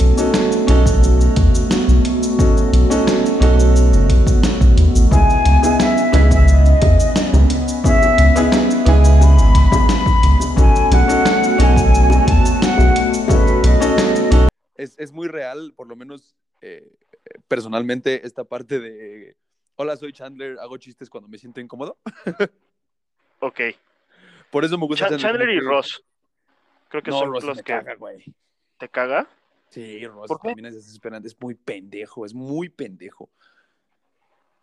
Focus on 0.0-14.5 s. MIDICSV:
0, 0, Header, 1, 6, 480
1, 0, Start_track
1, 0, Tempo, 681818
1, 1681, Time_signature, 4, 2, 24, 8
1, 10200, End_track
2, 0, Start_track
2, 0, Title_t, "Flute"
2, 0, Program_c, 0, 73
2, 3605, Note_on_c, 0, 80, 106
2, 4097, Note_on_c, 0, 76, 92
2, 4108, Note_off_c, 0, 80, 0
2, 4451, Note_off_c, 0, 76, 0
2, 4456, Note_on_c, 0, 76, 79
2, 4560, Note_off_c, 0, 76, 0
2, 4578, Note_on_c, 0, 75, 83
2, 5261, Note_off_c, 0, 75, 0
2, 5530, Note_on_c, 0, 76, 111
2, 5977, Note_off_c, 0, 76, 0
2, 6251, Note_on_c, 0, 80, 96
2, 6495, Note_on_c, 0, 83, 114
2, 6505, Note_off_c, 0, 80, 0
2, 6968, Note_off_c, 0, 83, 0
2, 6974, Note_on_c, 0, 83, 113
2, 7304, Note_off_c, 0, 83, 0
2, 7459, Note_on_c, 0, 80, 98
2, 7700, Note_on_c, 0, 78, 96
2, 7710, Note_off_c, 0, 80, 0
2, 8170, Note_off_c, 0, 78, 0
2, 8181, Note_on_c, 0, 80, 105
2, 8657, Note_on_c, 0, 81, 93
2, 8668, Note_off_c, 0, 80, 0
2, 8889, Note_off_c, 0, 81, 0
2, 8894, Note_on_c, 0, 78, 100
2, 9224, Note_off_c, 0, 78, 0
2, 9374, Note_on_c, 0, 71, 87
2, 9614, Note_on_c, 0, 75, 86
2, 9624, Note_off_c, 0, 71, 0
2, 10087, Note_off_c, 0, 75, 0
2, 10200, End_track
3, 0, Start_track
3, 0, Title_t, "Grand piano"
3, 0, Program_c, 1, 0
3, 0, Control_c, 1, 64, 127
3, 0, Note_on_c, 1, 61, 70
3, 0, Note_on_c, 1, 63, 67
3, 0, Note_on_c, 1, 66, 63
3, 0, Note_on_c, 1, 69, 78
3, 92, Note_off_c, 1, 61, 0
3, 94, Note_off_c, 1, 63, 0
3, 95, Note_off_c, 1, 66, 0
3, 98, Note_off_c, 1, 69, 0
3, 122, Note_on_c, 1, 61, 69
3, 126, Note_on_c, 1, 63, 63
3, 129, Note_on_c, 1, 66, 65
3, 133, Note_on_c, 1, 69, 82
3, 452, Note_off_c, 1, 61, 0
3, 454, Note_off_c, 1, 63, 0
3, 456, Note_off_c, 1, 66, 0
3, 458, Note_off_c, 1, 69, 0
3, 471, Note_on_c, 1, 61, 83
3, 479, Note_on_c, 1, 63, 81
3, 486, Note_on_c, 1, 66, 74
3, 494, Note_on_c, 1, 69, 95
3, 1648, Note_off_c, 1, 61, 0
3, 1652, Note_off_c, 1, 63, 0
3, 1655, Note_off_c, 1, 66, 0
3, 1659, Note_off_c, 1, 69, 0
3, 1679, Note_on_c, 1, 61, 68
3, 1681, Note_on_c, 1, 63, 66
3, 1685, Note_on_c, 1, 66, 66
3, 1690, Note_on_c, 1, 69, 75
3, 2012, Note_off_c, 1, 61, 0
3, 2013, Note_off_c, 1, 63, 0
3, 2015, Note_off_c, 1, 66, 0
3, 2018, Note_off_c, 1, 69, 0
3, 2041, Note_on_c, 1, 61, 84
3, 2043, Note_on_c, 1, 63, 78
3, 2050, Note_on_c, 1, 66, 74
3, 2053, Note_on_c, 1, 69, 86
3, 2372, Note_off_c, 1, 61, 0
3, 2373, Note_off_c, 1, 63, 0
3, 2376, Note_off_c, 1, 66, 0
3, 2378, Note_off_c, 1, 69, 0
3, 2392, Note_on_c, 1, 61, 85
3, 2400, Note_on_c, 1, 63, 81
3, 2409, Note_on_c, 1, 66, 79
3, 2415, Note_on_c, 1, 69, 96
3, 3568, Note_off_c, 1, 61, 0
3, 3572, Note_off_c, 1, 63, 0
3, 3576, Note_off_c, 1, 66, 0
3, 3580, Note_off_c, 1, 69, 0
3, 3597, Note_on_c, 1, 59, 73
3, 3600, Note_on_c, 1, 63, 66
3, 3604, Note_on_c, 1, 64, 63
3, 3608, Note_on_c, 1, 68, 78
3, 3611, Control_c, 1, 64, 0
3, 3721, Control_c, 1, 64, 127
3, 3932, Note_off_c, 1, 59, 0
3, 3933, Note_off_c, 1, 63, 0
3, 3935, Note_off_c, 1, 64, 0
3, 3937, Note_off_c, 1, 68, 0
3, 3959, Note_on_c, 1, 59, 67
3, 3962, Note_on_c, 1, 63, 63
3, 3965, Note_on_c, 1, 64, 65
3, 3969, Note_on_c, 1, 68, 76
3, 4291, Note_off_c, 1, 59, 0
3, 4292, Note_off_c, 1, 63, 0
3, 4294, Note_off_c, 1, 64, 0
3, 4296, Note_off_c, 1, 68, 0
3, 4311, Note_on_c, 1, 59, 83
3, 4318, Note_on_c, 1, 63, 76
3, 4325, Note_on_c, 1, 64, 81
3, 4332, Note_on_c, 1, 68, 93
3, 5488, Note_off_c, 1, 59, 0
3, 5491, Note_off_c, 1, 63, 0
3, 5495, Note_off_c, 1, 64, 0
3, 5498, Note_off_c, 1, 68, 0
3, 5518, Note_on_c, 1, 59, 70
3, 5525, Note_on_c, 1, 61, 70
3, 5527, Note_on_c, 1, 64, 64
3, 5532, Note_on_c, 1, 68, 78
3, 5852, Note_off_c, 1, 59, 0
3, 5855, Note_off_c, 1, 61, 0
3, 5856, Note_off_c, 1, 64, 0
3, 5859, Note_off_c, 1, 68, 0
3, 5883, Note_on_c, 1, 59, 89
3, 5884, Note_on_c, 1, 63, 80
3, 5891, Note_on_c, 1, 64, 72
3, 5893, Note_on_c, 1, 68, 93
3, 6213, Note_off_c, 1, 59, 0
3, 6213, Note_off_c, 1, 63, 0
3, 6217, Note_off_c, 1, 64, 0
3, 6218, Note_off_c, 1, 68, 0
3, 6233, Note_on_c, 1, 59, 85
3, 6240, Note_on_c, 1, 63, 80
3, 6248, Note_on_c, 1, 64, 85
3, 6255, Note_on_c, 1, 68, 104
3, 7408, Note_off_c, 1, 59, 0
3, 7412, Note_off_c, 1, 63, 0
3, 7416, Note_off_c, 1, 64, 0
3, 7420, Note_off_c, 1, 68, 0
3, 7435, Note_on_c, 1, 61, 71
3, 7440, Note_on_c, 1, 63, 61
3, 7443, Note_on_c, 1, 66, 64
3, 7447, Note_on_c, 1, 69, 80
3, 7450, Control_c, 1, 64, 0
3, 7555, Control_c, 1, 64, 127
3, 7770, Note_off_c, 1, 61, 0
3, 7773, Note_off_c, 1, 63, 0
3, 7774, Note_off_c, 1, 66, 0
3, 7776, Note_off_c, 1, 69, 0
3, 7798, Note_on_c, 1, 61, 75
3, 7803, Note_on_c, 1, 63, 67
3, 7805, Note_on_c, 1, 66, 69
3, 7808, Note_on_c, 1, 69, 85
3, 8130, Note_off_c, 1, 61, 0
3, 8133, Note_off_c, 1, 63, 0
3, 8134, Note_off_c, 1, 66, 0
3, 8135, Note_off_c, 1, 69, 0
3, 8152, Note_on_c, 1, 61, 90
3, 8158, Note_on_c, 1, 63, 80
3, 8166, Note_on_c, 1, 66, 83
3, 8174, Note_on_c, 1, 69, 99
3, 9328, Note_off_c, 1, 61, 0
3, 9331, Note_off_c, 1, 63, 0
3, 9335, Note_off_c, 1, 66, 0
3, 9339, Note_off_c, 1, 69, 0
3, 9355, Note_on_c, 1, 61, 72
3, 9359, Note_on_c, 1, 63, 65
3, 9361, Note_on_c, 1, 66, 66
3, 9365, Note_on_c, 1, 69, 81
3, 9690, Note_off_c, 1, 61, 0
3, 9693, Note_off_c, 1, 63, 0
3, 9694, Note_off_c, 1, 66, 0
3, 9695, Note_off_c, 1, 69, 0
3, 9716, Note_on_c, 1, 61, 82
3, 9719, Note_on_c, 1, 63, 81
3, 9723, Note_on_c, 1, 66, 82
3, 9727, Note_on_c, 1, 69, 101
3, 10050, Note_off_c, 1, 61, 0
3, 10051, Note_off_c, 1, 63, 0
3, 10053, Note_off_c, 1, 66, 0
3, 10055, Note_off_c, 1, 69, 0
3, 10070, Note_on_c, 1, 61, 87
3, 10077, Note_on_c, 1, 63, 88
3, 10085, Note_on_c, 1, 66, 81
3, 10091, Note_on_c, 1, 69, 103
3, 10200, Note_off_c, 1, 61, 0
3, 10200, Note_off_c, 1, 63, 0
3, 10200, Note_off_c, 1, 66, 0
3, 10200, Note_off_c, 1, 69, 0
3, 10200, End_track
4, 0, Start_track
4, 0, Title_t, "Analog synth pad"
4, 0, Program_c, 2, 89
4, 0, Note_on_c, 2, 57, 64
4, 0, Note_on_c, 2, 59, 70
4, 0, Note_on_c, 2, 66, 78
4, 3573, Note_off_c, 2, 57, 0
4, 3573, Note_off_c, 2, 66, 0
4, 3600, Note_on_c, 2, 61, 65
4, 7412, Note_off_c, 2, 61, 0
4, 7413, Note_off_c, 2, 59, 0
4, 7441, Note_on_c, 2, 57, 64
4, 7443, Note_on_c, 2, 59, 65
4, 7444, Note_on_c, 2, 66, 85
4, 10200, Note_off_c, 2, 57, 0
4, 10200, Note_off_c, 2, 59, 0
4, 10200, Note_off_c, 2, 66, 0
4, 10200, End_track
5, 0, Start_track
5, 0, Title_t, "Analog synth bass"
5, 0, Program_c, 3, 38
5, 3, Note_on_c, 3, 35, 89
5, 88, Note_off_c, 3, 35, 0
5, 481, Note_on_c, 3, 35, 89
5, 905, Note_off_c, 3, 35, 0
5, 962, Note_on_c, 3, 39, 72
5, 1047, Note_off_c, 3, 39, 0
5, 1323, Note_on_c, 3, 35, 94
5, 1406, Note_off_c, 3, 35, 0
5, 1919, Note_on_c, 3, 35, 88
5, 2006, Note_off_c, 3, 35, 0
5, 2398, Note_on_c, 3, 35, 84
5, 2757, Note_on_c, 3, 30, 88
5, 2768, Note_off_c, 3, 35, 0
5, 2883, Note_on_c, 3, 35, 82
5, 2893, Note_off_c, 3, 30, 0
5, 2968, Note_off_c, 3, 35, 0
5, 3242, Note_on_c, 3, 35, 82
5, 3326, Note_off_c, 3, 35, 0
5, 3355, Note_on_c, 3, 39, 86
5, 3444, Note_off_c, 3, 39, 0
5, 3482, Note_on_c, 3, 33, 89
5, 3566, Note_off_c, 3, 33, 0
5, 3601, Note_on_c, 3, 37, 101
5, 3687, Note_off_c, 3, 37, 0
5, 3839, Note_on_c, 3, 37, 91
5, 3926, Note_off_c, 3, 37, 0
5, 4317, Note_on_c, 3, 37, 86
5, 4743, Note_off_c, 3, 37, 0
5, 4802, Note_on_c, 3, 40, 79
5, 4887, Note_off_c, 3, 40, 0
5, 5162, Note_on_c, 3, 37, 95
5, 5246, Note_off_c, 3, 37, 0
5, 5759, Note_on_c, 3, 37, 91
5, 5846, Note_off_c, 3, 37, 0
5, 6238, Note_on_c, 3, 37, 92
5, 6599, Note_on_c, 3, 32, 90
5, 6610, Note_off_c, 3, 37, 0
5, 6723, Note_on_c, 3, 37, 82
5, 6733, Note_off_c, 3, 32, 0
5, 6807, Note_off_c, 3, 37, 0
5, 7202, Note_on_c, 3, 37, 84
5, 7287, Note_off_c, 3, 37, 0
5, 7441, Note_on_c, 3, 35, 101
5, 7527, Note_off_c, 3, 35, 0
5, 7679, Note_on_c, 3, 35, 94
5, 7766, Note_off_c, 3, 35, 0
5, 8159, Note_on_c, 3, 35, 88
5, 8584, Note_off_c, 3, 35, 0
5, 8640, Note_on_c, 3, 39, 76
5, 8726, Note_off_c, 3, 39, 0
5, 8998, Note_on_c, 3, 35, 94
5, 9084, Note_off_c, 3, 35, 0
5, 9598, Note_on_c, 3, 35, 89
5, 9685, Note_off_c, 3, 35, 0
5, 10076, Note_on_c, 3, 35, 93
5, 10200, Note_off_c, 3, 35, 0
5, 10200, End_track
6, 0, Start_track
6, 0, Title_t, "Drums"
6, 0, Note_on_c, 9, 42, 82
6, 67, Note_off_c, 9, 42, 0
6, 124, Note_on_c, 9, 82, 66
6, 195, Note_off_c, 9, 82, 0
6, 238, Note_on_c, 9, 38, 95
6, 242, Note_on_c, 9, 82, 54
6, 308, Note_off_c, 9, 38, 0
6, 312, Note_off_c, 9, 82, 0
6, 366, Note_on_c, 9, 82, 33
6, 436, Note_off_c, 9, 82, 0
6, 481, Note_on_c, 9, 42, 83
6, 551, Note_off_c, 9, 42, 0
6, 603, Note_on_c, 9, 36, 105
6, 609, Note_on_c, 9, 82, 65
6, 674, Note_off_c, 9, 36, 0
6, 679, Note_off_c, 9, 82, 0
6, 726, Note_on_c, 9, 82, 53
6, 797, Note_off_c, 9, 82, 0
6, 849, Note_on_c, 9, 82, 33
6, 919, Note_off_c, 9, 82, 0
6, 960, Note_on_c, 9, 42, 78
6, 962, Note_on_c, 9, 36, 104
6, 1031, Note_off_c, 9, 42, 0
6, 1032, Note_off_c, 9, 36, 0
6, 1089, Note_on_c, 9, 82, 63
6, 1159, Note_off_c, 9, 82, 0
6, 1203, Note_on_c, 9, 38, 100
6, 1207, Note_on_c, 9, 82, 57
6, 1273, Note_off_c, 9, 38, 0
6, 1277, Note_off_c, 9, 82, 0
6, 1330, Note_on_c, 9, 82, 30
6, 1400, Note_off_c, 9, 82, 0
6, 1443, Note_on_c, 9, 42, 84
6, 1513, Note_off_c, 9, 42, 0
6, 1569, Note_on_c, 9, 82, 62
6, 1640, Note_off_c, 9, 82, 0
6, 1682, Note_on_c, 9, 36, 124
6, 1687, Note_on_c, 9, 82, 53
6, 1753, Note_off_c, 9, 36, 0
6, 1758, Note_off_c, 9, 82, 0
6, 1811, Note_on_c, 9, 82, 33
6, 1882, Note_off_c, 9, 82, 0
6, 1926, Note_on_c, 9, 42, 82
6, 1996, Note_off_c, 9, 42, 0
6, 2050, Note_on_c, 9, 82, 63
6, 2120, Note_off_c, 9, 82, 0
6, 2164, Note_on_c, 9, 38, 92
6, 2168, Note_on_c, 9, 82, 53
6, 2235, Note_off_c, 9, 38, 0
6, 2239, Note_off_c, 9, 82, 0
6, 2294, Note_on_c, 9, 82, 34
6, 2364, Note_off_c, 9, 82, 0
6, 2407, Note_on_c, 9, 42, 84
6, 2478, Note_off_c, 9, 42, 0
6, 2531, Note_on_c, 9, 82, 62
6, 2602, Note_off_c, 9, 82, 0
6, 2647, Note_on_c, 9, 82, 50
6, 2717, Note_off_c, 9, 82, 0
6, 2768, Note_on_c, 9, 82, 33
6, 2839, Note_off_c, 9, 82, 0
6, 2883, Note_on_c, 9, 36, 58
6, 2884, Note_on_c, 9, 42, 80
6, 2953, Note_off_c, 9, 36, 0
6, 2954, Note_off_c, 9, 42, 0
6, 3004, Note_on_c, 9, 36, 95
6, 3009, Note_on_c, 9, 82, 60
6, 3074, Note_off_c, 9, 36, 0
6, 3079, Note_off_c, 9, 82, 0
6, 3122, Note_on_c, 9, 38, 95
6, 3126, Note_on_c, 9, 82, 56
6, 3192, Note_off_c, 9, 38, 0
6, 3196, Note_off_c, 9, 82, 0
6, 3244, Note_on_c, 9, 36, 107
6, 3247, Note_on_c, 9, 82, 31
6, 3314, Note_off_c, 9, 36, 0
6, 3317, Note_off_c, 9, 82, 0
6, 3362, Note_on_c, 9, 42, 81
6, 3432, Note_off_c, 9, 42, 0
6, 3488, Note_on_c, 9, 82, 64
6, 3558, Note_off_c, 9, 82, 0
6, 3602, Note_on_c, 9, 36, 109
6, 3608, Note_on_c, 9, 82, 50
6, 3672, Note_off_c, 9, 36, 0
6, 3679, Note_off_c, 9, 82, 0
6, 3729, Note_on_c, 9, 82, 34
6, 3799, Note_off_c, 9, 82, 0
6, 3841, Note_on_c, 9, 42, 77
6, 3911, Note_off_c, 9, 42, 0
6, 3964, Note_on_c, 9, 60, 45
6, 3967, Note_on_c, 9, 82, 61
6, 4034, Note_off_c, 9, 60, 0
6, 4038, Note_off_c, 9, 82, 0
6, 4081, Note_on_c, 9, 38, 90
6, 4085, Note_on_c, 9, 82, 54
6, 4151, Note_off_c, 9, 38, 0
6, 4155, Note_off_c, 9, 82, 0
6, 4207, Note_on_c, 9, 82, 33
6, 4277, Note_off_c, 9, 82, 0
6, 4317, Note_on_c, 9, 60, 83
6, 4322, Note_on_c, 9, 42, 84
6, 4388, Note_off_c, 9, 60, 0
6, 4392, Note_off_c, 9, 42, 0
6, 4443, Note_on_c, 9, 36, 106
6, 4444, Note_on_c, 9, 82, 61
6, 4513, Note_off_c, 9, 36, 0
6, 4515, Note_off_c, 9, 82, 0
6, 4560, Note_on_c, 9, 82, 50
6, 4631, Note_off_c, 9, 82, 0
6, 4684, Note_on_c, 9, 82, 32
6, 4754, Note_off_c, 9, 82, 0
6, 4798, Note_on_c, 9, 42, 78
6, 4801, Note_on_c, 9, 60, 52
6, 4802, Note_on_c, 9, 36, 98
6, 4869, Note_off_c, 9, 42, 0
6, 4872, Note_off_c, 9, 36, 0
6, 4872, Note_off_c, 9, 60, 0
6, 4926, Note_on_c, 9, 82, 60
6, 4996, Note_off_c, 9, 82, 0
6, 5039, Note_on_c, 9, 38, 98
6, 5043, Note_on_c, 9, 82, 54
6, 5109, Note_off_c, 9, 38, 0
6, 5113, Note_off_c, 9, 82, 0
6, 5165, Note_on_c, 9, 60, 69
6, 5166, Note_on_c, 9, 82, 31
6, 5236, Note_off_c, 9, 60, 0
6, 5236, Note_off_c, 9, 82, 0
6, 5281, Note_on_c, 9, 42, 86
6, 5351, Note_off_c, 9, 42, 0
6, 5408, Note_on_c, 9, 82, 63
6, 5478, Note_off_c, 9, 82, 0
6, 5522, Note_on_c, 9, 36, 110
6, 5528, Note_on_c, 9, 82, 52
6, 5592, Note_off_c, 9, 36, 0
6, 5599, Note_off_c, 9, 82, 0
6, 5647, Note_on_c, 9, 82, 31
6, 5649, Note_on_c, 9, 60, 43
6, 5718, Note_off_c, 9, 82, 0
6, 5719, Note_off_c, 9, 60, 0
6, 5761, Note_on_c, 9, 42, 81
6, 5831, Note_off_c, 9, 42, 0
6, 5886, Note_on_c, 9, 82, 66
6, 5956, Note_off_c, 9, 82, 0
6, 5999, Note_on_c, 9, 38, 91
6, 6003, Note_on_c, 9, 60, 67
6, 6003, Note_on_c, 9, 82, 50
6, 6069, Note_off_c, 9, 38, 0
6, 6073, Note_off_c, 9, 60, 0
6, 6073, Note_off_c, 9, 82, 0
6, 6128, Note_on_c, 9, 82, 30
6, 6198, Note_off_c, 9, 82, 0
6, 6240, Note_on_c, 9, 42, 80
6, 6310, Note_off_c, 9, 42, 0
6, 6367, Note_on_c, 9, 82, 57
6, 6437, Note_off_c, 9, 82, 0
6, 6484, Note_on_c, 9, 60, 50
6, 6488, Note_on_c, 9, 82, 52
6, 6555, Note_off_c, 9, 60, 0
6, 6559, Note_off_c, 9, 82, 0
6, 6606, Note_on_c, 9, 82, 31
6, 6677, Note_off_c, 9, 82, 0
6, 6722, Note_on_c, 9, 36, 58
6, 6723, Note_on_c, 9, 42, 79
6, 6792, Note_off_c, 9, 36, 0
6, 6793, Note_off_c, 9, 42, 0
6, 6843, Note_on_c, 9, 36, 96
6, 6845, Note_on_c, 9, 60, 78
6, 6849, Note_on_c, 9, 82, 60
6, 6914, Note_off_c, 9, 36, 0
6, 6915, Note_off_c, 9, 60, 0
6, 6919, Note_off_c, 9, 82, 0
6, 6963, Note_on_c, 9, 38, 93
6, 6967, Note_on_c, 9, 82, 53
6, 7033, Note_off_c, 9, 38, 0
6, 7037, Note_off_c, 9, 82, 0
6, 7083, Note_on_c, 9, 36, 104
6, 7089, Note_on_c, 9, 82, 29
6, 7153, Note_off_c, 9, 36, 0
6, 7159, Note_off_c, 9, 82, 0
6, 7204, Note_on_c, 9, 42, 83
6, 7274, Note_off_c, 9, 42, 0
6, 7321, Note_on_c, 9, 60, 46
6, 7330, Note_on_c, 9, 82, 58
6, 7391, Note_off_c, 9, 60, 0
6, 7401, Note_off_c, 9, 82, 0
6, 7441, Note_on_c, 9, 36, 104
6, 7448, Note_on_c, 9, 82, 48
6, 7512, Note_off_c, 9, 36, 0
6, 7518, Note_off_c, 9, 82, 0
6, 7571, Note_on_c, 9, 82, 32
6, 7641, Note_off_c, 9, 82, 0
6, 7685, Note_on_c, 9, 42, 85
6, 7690, Note_on_c, 9, 60, 67
6, 7756, Note_off_c, 9, 42, 0
6, 7760, Note_off_c, 9, 60, 0
6, 7812, Note_on_c, 9, 82, 63
6, 7882, Note_off_c, 9, 82, 0
6, 7924, Note_on_c, 9, 38, 94
6, 7928, Note_on_c, 9, 82, 53
6, 7994, Note_off_c, 9, 38, 0
6, 7998, Note_off_c, 9, 82, 0
6, 8051, Note_on_c, 9, 82, 29
6, 8121, Note_off_c, 9, 82, 0
6, 8156, Note_on_c, 9, 60, 47
6, 8165, Note_on_c, 9, 42, 90
6, 8227, Note_off_c, 9, 60, 0
6, 8236, Note_off_c, 9, 42, 0
6, 8282, Note_on_c, 9, 36, 98
6, 8290, Note_on_c, 9, 82, 61
6, 8353, Note_off_c, 9, 36, 0
6, 8360, Note_off_c, 9, 82, 0
6, 8409, Note_on_c, 9, 82, 51
6, 8479, Note_off_c, 9, 82, 0
6, 8518, Note_on_c, 9, 60, 65
6, 8532, Note_on_c, 9, 82, 30
6, 8588, Note_off_c, 9, 60, 0
6, 8602, Note_off_c, 9, 82, 0
6, 8641, Note_on_c, 9, 36, 97
6, 8643, Note_on_c, 9, 42, 85
6, 8711, Note_off_c, 9, 36, 0
6, 8714, Note_off_c, 9, 42, 0
6, 8767, Note_on_c, 9, 82, 56
6, 8838, Note_off_c, 9, 82, 0
6, 8886, Note_on_c, 9, 38, 101
6, 8890, Note_on_c, 9, 82, 55
6, 8956, Note_off_c, 9, 38, 0
6, 8960, Note_off_c, 9, 82, 0
6, 8995, Note_on_c, 9, 60, 50
6, 9009, Note_on_c, 9, 82, 31
6, 9065, Note_off_c, 9, 60, 0
6, 9080, Note_off_c, 9, 82, 0
6, 9124, Note_on_c, 9, 42, 84
6, 9194, Note_off_c, 9, 42, 0
6, 9248, Note_on_c, 9, 82, 55
6, 9318, Note_off_c, 9, 82, 0
6, 9349, Note_on_c, 9, 60, 63
6, 9360, Note_on_c, 9, 36, 117
6, 9365, Note_on_c, 9, 82, 54
6, 9420, Note_off_c, 9, 60, 0
6, 9431, Note_off_c, 9, 36, 0
6, 9435, Note_off_c, 9, 82, 0
6, 9484, Note_on_c, 9, 82, 31
6, 9555, Note_off_c, 9, 82, 0
6, 9601, Note_on_c, 9, 42, 91
6, 9672, Note_off_c, 9, 42, 0
6, 9728, Note_on_c, 9, 82, 62
6, 9799, Note_off_c, 9, 82, 0
6, 9833, Note_on_c, 9, 60, 50
6, 9842, Note_on_c, 9, 38, 100
6, 9846, Note_on_c, 9, 82, 53
6, 9904, Note_off_c, 9, 60, 0
6, 9913, Note_off_c, 9, 38, 0
6, 9917, Note_off_c, 9, 82, 0
6, 9965, Note_on_c, 9, 82, 30
6, 10035, Note_off_c, 9, 82, 0
6, 10079, Note_on_c, 9, 42, 93
6, 10150, Note_off_c, 9, 42, 0
6, 10200, End_track
0, 0, End_of_file